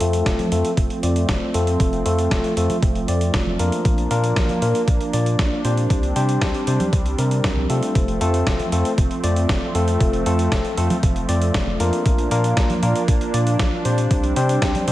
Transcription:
Already playing: analog synth pad F3 A3 C4
0.00 analog synth bass F2, tine electric piano A3 C4 F4 A4, closed hi-hat
0.13 closed hi-hat
0.26 analog synth bass F1, kick, snare, closed hi-hat
0.39 closed hi-hat, high conga
0.52 analog synth bass F2, tine electric piano A3 C4 F4 A4, closed hi-hat
0.65 closed hi-hat
0.77 analog synth bass F1, kick, closed hi-hat
0.90 closed hi-hat
1.03 analog synth bass F2, tine electric piano A3 C4 F4 D5, closed hi-hat
1.16 closed hi-hat
1.29 analog synth bass F1, kick, snare, closed hi-hat
1.54 analog synth bass F2, tine electric piano A3 C4 F4 A4, closed hi-hat
1.67 closed hi-hat
1.80 analog synth bass F1, kick, closed hi-hat
1.93 closed hi-hat
2.06 analog synth bass F2, tine electric piano A3 C4 F4 A4, closed hi-hat
2.19 closed hi-hat
2.31 analog synth bass F1, kick, snare, closed hi-hat
2.44 closed hi-hat
2.57 analog synth bass F2, tine electric piano A3 C4 F4 A4, closed hi-hat
2.70 closed hi-hat, high conga
2.83 analog synth bass F1, kick, closed hi-hat
2.95 closed hi-hat
3.08 analog synth bass F2, tine electric piano A3 C4 F4 D5, closed hi-hat
3.21 closed hi-hat
3.34 analog synth bass F1, kick, snare, closed hi-hat
3.47 high conga
3.59 analog synth bass F2, tine electric piano A#3 D4 F4 A#4, closed hi-hat
3.72 closed hi-hat
3.85 analog synth bass A#1, analog synth pad A#3 D4, kick, closed hi-hat
3.98 closed hi-hat
4.11 analog synth bass A#2, tine electric piano A#3 D4 F4 A#4, closed hi-hat
4.24 closed hi-hat
4.36 analog synth bass A#1, kick, snare, closed hi-hat
4.49 closed hi-hat, high conga
4.62 analog synth bass A#2, tine electric piano A#3 D4 F4 A#4, closed hi-hat
4.75 closed hi-hat
4.88 analog synth bass A#1, kick, closed hi-hat
5.01 closed hi-hat
5.13 analog synth bass A#2, tine electric piano A#3 D4 F4 D5, closed hi-hat
5.26 closed hi-hat
5.39 analog synth bass A#1, kick, snare, closed hi-hat
5.65 analog synth bass A#2, tine electric piano C4 D4 G4 C5, closed hi-hat
5.77 closed hi-hat
5.90 analog synth bass C2, analog synth pad G3 C4, kick, closed hi-hat
6.03 closed hi-hat
6.16 analog synth bass C3, tine electric piano C4 D4 G4 C5, closed hi-hat
6.29 closed hi-hat
6.42 analog synth bass C2, kick, snare, closed hi-hat
6.54 closed hi-hat
6.67 analog synth bass C3, tine electric piano C4 D4 G4 C5, closed hi-hat
6.80 closed hi-hat, high conga
6.93 analog synth bass C2, kick, closed hi-hat
7.06 closed hi-hat
7.18 analog synth bass C3, tine electric piano C4 D4 G4 A#4, closed hi-hat
7.31 closed hi-hat
7.44 analog synth bass C2, kick, snare, closed hi-hat
7.57 high conga
7.70 analog synth bass C3, tine electric piano A3 C4 F4 A4, closed hi-hat
7.83 closed hi-hat
7.95 analog synth bass F1, analog synth pad F3 A3, kick, closed hi-hat
8.08 closed hi-hat
8.21 analog synth bass F2, tine electric piano A3 C4 F4 A4, closed hi-hat
8.34 closed hi-hat
8.47 analog synth bass F1, kick, snare, closed hi-hat
8.59 closed hi-hat, high conga
8.72 analog synth bass F2, tine electric piano A3 C4 F4 A4, closed hi-hat
8.85 closed hi-hat
8.98 analog synth bass F1, kick, closed hi-hat
9.11 closed hi-hat
9.24 analog synth bass F2, tine electric piano A3 C4 F4 D5, closed hi-hat
9.36 closed hi-hat
9.49 analog synth bass F1, kick, snare, closed hi-hat
9.75 analog synth bass F2, tine electric piano A3 C4 F4 A4, closed hi-hat
9.88 closed hi-hat
10.01 analog synth bass F1, kick, closed hi-hat
10.13 closed hi-hat
10.26 analog synth bass F2, tine electric piano A3 C4 F4 A4, closed hi-hat
10.39 closed hi-hat
10.52 analog synth bass F1, kick, snare, closed hi-hat
10.65 closed hi-hat
10.77 analog synth bass F2, tine electric piano A3 C4 F4 A4, closed hi-hat
10.90 closed hi-hat, high conga
11.03 analog synth bass F1, kick, closed hi-hat
11.16 closed hi-hat
11.29 analog synth bass F2, tine electric piano A3 C4 F4 D5, closed hi-hat
11.42 closed hi-hat
11.54 analog synth bass F1, kick, snare, closed hi-hat
11.67 high conga
11.80 analog synth bass F2, tine electric piano A#3 D4 F4 A#4, closed hi-hat
11.93 closed hi-hat
12.06 analog synth bass A#1, analog synth pad A#3 D4, kick, closed hi-hat
12.18 closed hi-hat
12.31 analog synth bass A#2, tine electric piano A#3 D4 F4 A#4, closed hi-hat
12.44 closed hi-hat
12.57 analog synth bass A#1, kick, snare, closed hi-hat
12.70 closed hi-hat, high conga
12.83 analog synth bass A#2, tine electric piano A#3 D4 F4 A#4, closed hi-hat
12.95 closed hi-hat
13.08 analog synth bass A#1, kick, closed hi-hat
13.21 closed hi-hat
13.34 analog synth bass A#2, tine electric piano A#3 D4 F4 D5, closed hi-hat
13.47 closed hi-hat
13.59 analog synth bass A#1, kick, snare, closed hi-hat
13.85 analog synth bass A#2, tine electric piano C4 D4 G4 C5, closed hi-hat
13.98 closed hi-hat
14.11 analog synth bass C2, analog synth pad G3 C4, kick, closed hi-hat
14.24 closed hi-hat
14.36 analog synth bass C3, tine electric piano C4 D4 G4 C5, closed hi-hat
14.49 closed hi-hat
14.62 analog synth bass C2, kick, snare, closed hi-hat
14.75 closed hi-hat, high conga
14.88 analog synth bass C3, tine electric piano C4 D4 G4 C5, closed hi-hat

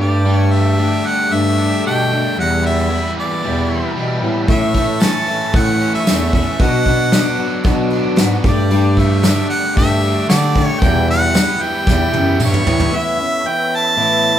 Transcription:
Already playing: bass clarinet G2, tonewheel organ A4 D5 G5 D6
0.00 overdriven electric guitar G3, steel-string acoustic guitar A3 D4 G4, harmonica D5
0.24 steel-string acoustic guitar G3 A3 D4 G4
0.36 harmonica C#5
0.51 overdriven electric guitar A3, harmonica E5
0.77 steel-string acoustic guitar G3 A3 D4 G4
1.05 overdriven electric guitar G3, harmonica F#5
1.30 bass clarinet G2, steel-string acoustic guitar G3 A3 D4 G4, harmonica E5
1.58 overdriven electric guitar D4
1.84 bass clarinet B2, steel-string acoustic guitar G3 A3 D4 G4, harmonica G5
2.11 overdriven electric guitar G3, steel-string acoustic guitar A3 D4 G4
2.35 steel-string acoustic guitar E2 B2 E3 G3 B3 E4, bass clarinet E2, tonewheel organ G4 B4 E5 B5
2.40 harmonica F#5
2.63 overdriven electric guitar G3, harmonica E5
2.90 steel-string acoustic guitar E3 G3 B3 E4
3.17 overdriven electric guitar E3, harmonica D5
3.43 steel-string acoustic guitar E2 B2 E3 G3 B3 E4, bass clarinet E2
3.70 overdriven electric guitar E4
3.95 bass clarinet B2, steel-string acoustic guitar E3 G3 B3
3.99 steel-string acoustic guitar E4
4.22 bass clarinet A2, steel-string acoustic guitar E3 G3 B3 E4
4.47 bass clarinet A2, steel-string acoustic guitar A2 E3 A3 C#4 E4, tonewheel organ A4 C#5 C#6, harmonica E5, kick, open hi-hat
4.74 overdriven electric guitar A3, kick, open hi-hat
5.00 steel-string acoustic guitar E3 A3 C#4 E4, harmonica A5, snare, open hi-hat, tambourine
5.27 overdriven electric guitar E3, steel-string acoustic guitar A3 C#4 E4, open hi-hat
5.53 bass clarinet A2, steel-string acoustic guitar A2 E3 A3 C#4 E4, harmonica F#5, kick, open hi-hat
5.80 overdriven electric guitar C#4, open hi-hat
5.94 harmonica E5, snare
6.06 bass clarinet E2, steel-string acoustic guitar E3 A3 C#4 E4, snare, open hi-hat, tambourine
6.32 overdriven electric guitar E3, steel-string acoustic guitar A3 C#4 E4, harmonica E5, kick, open hi-hat
6.59 steel-string acoustic guitar B2 F#3 B3 D4 F#4, bass clarinet B2, tonewheel organ B4 D5 F#5 D6, harmonica F#5, kick, open hi-hat
6.86 overdriven electric guitar B3, kick, open hi-hat
7.11 steel-string acoustic guitar F#3 B3 D4 F#4, snare, open hi-hat, tambourine
7.38 overdriven electric guitar F#3, steel-string acoustic guitar B3 D4 F#4, open hi-hat
7.64 steel-string acoustic guitar B2 F#3 B3 D4 F#4, bass clarinet B2, kick, open hi-hat
7.90 overdriven electric guitar D4, open hi-hat
8.16 bass clarinet G#2, steel-string acoustic guitar F#3 B3, snare, open hi-hat, tambourine
8.21 steel-string acoustic guitar D4 F#4
8.44 bass clarinet G2, overdriven electric guitar G3, steel-string acoustic guitar A3 D4 G4, tonewheel organ A4 G5, kick, open hi-hat
8.48 harmonica D5
8.70 steel-string acoustic guitar G3 A3 D4 G4, open hi-hat
8.96 overdriven electric guitar A3, harmonica E5, kick, open hi-hat
9.23 steel-string acoustic guitar G3 A3 D4 G4, snare, open hi-hat, tambourine
9.50 overdriven electric guitar G3, harmonica F#5, open hi-hat
9.76 bass clarinet G2, steel-string acoustic guitar G3 A3 D4 G4, harmonica E5, kick, open hi-hat
10.03 overdriven electric guitar D4, open hi-hat
10.28 bass clarinet D3, steel-string acoustic guitar G3 A3 D4 G4, harmonica D5, snare, open hi-hat, tambourine
10.54 overdriven electric guitar G3, steel-string acoustic guitar A3 D4 G4, kick, open hi-hat
10.65 harmonica C#5
10.80 bass clarinet E2, steel-string acoustic guitar E2 B2 E3 G3 E4 G4, harmonica G5, kick, open hi-hat
10.85 tonewheel organ G4 B4 E5 B5
11.08 overdriven electric guitar G3, harmonica F#5, open hi-hat
11.34 steel-string acoustic guitar E3 G3 E4 G4, overdriven electric guitar B3, snare, open hi-hat, tambourine
11.59 steel-string acoustic guitar E3 G3 E4 G4, harmonica G5, open hi-hat
11.86 steel-string acoustic guitar E2 B2 E3 G3 E4 G4, bass clarinet E2, kick, snare
12.13 bass clarinet F#2, overdriven electric guitar B3, high tom
12.40 bass clarinet G2, steel-string acoustic guitar E3 G3 E4 G4, mid tom, tambourine
12.45 harmonica C#5
12.54 mid tom
12.64 bass clarinet A2, steel-string acoustic guitar E3 G3 E4 G4, floor tom
12.80 floor tom
12.92 steel-string acoustic guitar A2 E3 B3 C#4 E4, tonewheel organ A4 C#5 E5 B5
12.96 harmonica E5
13.18 steel-string acoustic guitar B3 C#4 E4
13.44 steel-string acoustic guitar E3 B3 C#4 E4, harmonica G5
13.76 harmonica A5
13.97 steel-string acoustic guitar A2 E3 B3 C#4 E4

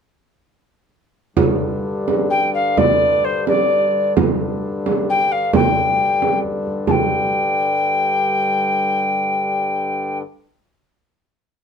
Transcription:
1.36 harmonium G2 D3, frame drum
2.08 frame drum
2.30 recorder G5
2.54 recorder F5
2.77 recorder D5, frame drum
3.24 recorder C5
3.47 recorder D5, frame drum
4.17 frame drum
4.86 frame drum
5.09 recorder G5
5.31 recorder F5
5.53 recorder G5, frame drum
6.00 frame drum
6.22 frame drum
6.44 frame drum
6.66 frame drum
6.87 harmonium G2 D3, recorder G5 A5, frame drum

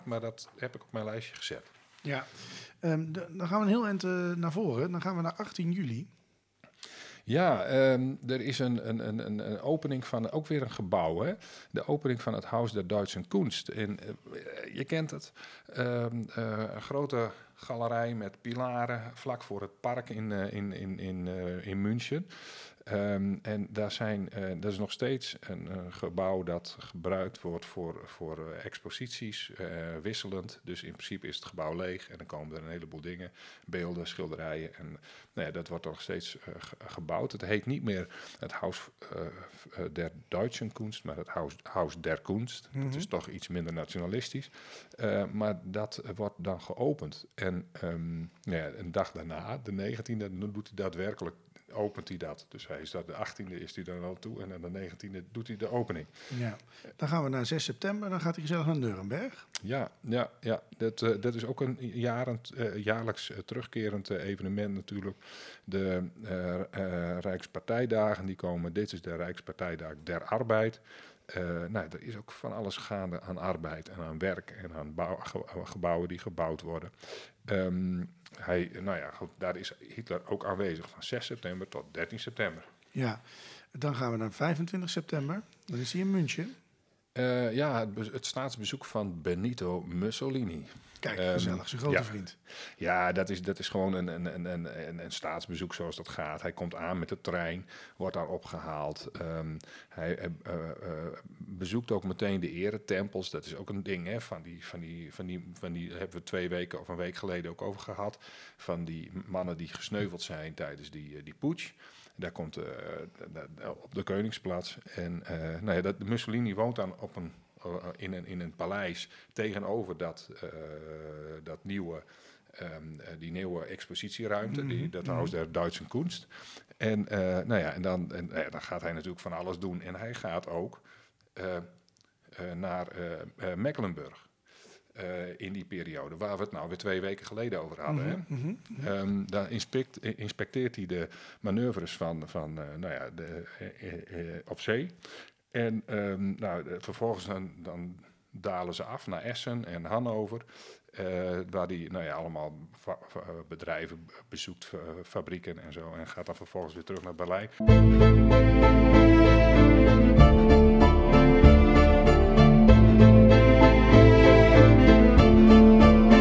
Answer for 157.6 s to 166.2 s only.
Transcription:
157.68 double bass section A1, sub bass A1, analog synth bass A2, trombone section C3 E4, cello section A3, analog synth pad A3 C4 E4 A4, synth arpeggio sound A3, viola section A4, violin section C5 E5, taiko
157.99 double bass section A1, analog synth bass A2, viola section A4, synth arpeggio sound A4, violin section C5 E5
158.30 double bass section A1, analog synth bass A2, cello section C4, synth arpeggio sound A4, viola section A4, violin section C5 E5
158.62 double bass section A1, analog synth bass A3, synth arpeggio sound E4, viola section A4, felt piano A4 A5, violin section C5 E5
158.92 double bass section A1, analog synth bass A2, synth arpeggio sound A3, cello section E4, viola section A4, french horn section C5, violin section C5 E5
159.23 double bass section A1, analog synth bass A2, synth arpeggio sound A4, viola section A4, french horn section C5, violin section C5 E5
159.55 double bass section A1, analog synth bass A2, cello section D4, viola section A4, violin section C5 E5
159.76 cello section C4
159.87 double bass section A1, analog synth bass A3, synth arpeggio sound E4, viola section A4, violin section C5 E5
159.97 cello section B3
160.17 sub bass D1, analog synth bass D2, double bass section D2, synth arpeggio sound D3, trombone section D3 F3, cello section A3, analog synth pad F4 D5, french horn section A4, viola section A4, violin section D5 F5, taiko
160.49 analog synth bass D2, double bass section D2, synth arpeggio sound D4, viola section A4, violin section D5 F5
160.80 double bass section D2, analog synth bass D2, synth arpeggio sound D4, french horn section F4, viola section A4, violin section D5 F5, felt piano B5
161.10 double bass section D2, analog synth bass D3, synth arpeggio sound A3, cello section C4, french horn section A4, viola section A4, violin section D5 F5
161.42 analog synth bass D2, double bass section D2, synth arpeggio sound D3, cello section D4, viola section A4, french horn section B4, violin section D5 F5, taiko
161.74 analog synth bass D2, double bass section D2, synth arpeggio sound D4, french horn section A4, viola section A4, violin section D5 F5
162.06 double bass section D2, analog synth bass D2, cello section A3, french horn section G4, viola section A4, violin section D5 F5
162.37 double bass section D2, analog synth bass D3, synth arpeggio sound A3, french horn section F4, viola section A4, violin section D5 F5
162.68 sub bass A1, double bass section A1, analog synth bass A2, trombone section C3, synth arpeggio sound A3, analog synth pad A3 C4 E4 A4, cello section A3, french horn section E4, viola section A4, violin section C5 E5, taiko
162.99 double bass section A1, analog synth bass A2, synth arpeggio sound A4, viola section A4, violin section C5 E5, french horn section C5
163.31 double bass section A1, analog synth bass A2, cello section C4, trombone section E4, synth arpeggio sound A4, viola section A4, violin section C5 E5, french horn section C5
163.61 double bass section A1, analog synth bass A3, synth arpeggio sound E4, viola section A4, violin section C5 E5, felt piano A5
163.92 double bass section A1, analog synth bass A2, synth arpeggio sound A3, cello section E4, french horn section A4, viola section A4, violin section C5 E5, taiko
164.23 double bass section A1, analog synth bass A2, french horn section G4, synth arpeggio sound A4, viola section A4, violin section C5 E5
164.55 double bass section A1, analog synth bass A2, cello section D4, viola section A4, violin section C5 E5
164.77 cello section C4
164.87 double bass section A1, analog synth bass A3, synth arpeggio sound E4, viola section A4, violin section C5 E5
164.98 cello section B3
165.18 sub bass D1, analog synth bass D2, double bass section D2, trombone section A2 F4, synth arpeggio sound D3, cello section A3, french horn section F4, analog synth pad F4 D5, viola section A4, violin section D5 F5, taiko
165.48 analog synth bass D2, double bass section D2, synth arpeggio sound D4, french horn section A4, viola section A4, violin section D5 F5
165.80 analog synth bass D2, double bass section D2, synth arpeggio sound D4, viola section A4, french horn section B4, violin section D5 F5
166.11 double bass section D2, analog synth bass D3, synth arpeggio sound A3, cello section C4, french horn section A4, viola section A4, violin section D5 F5

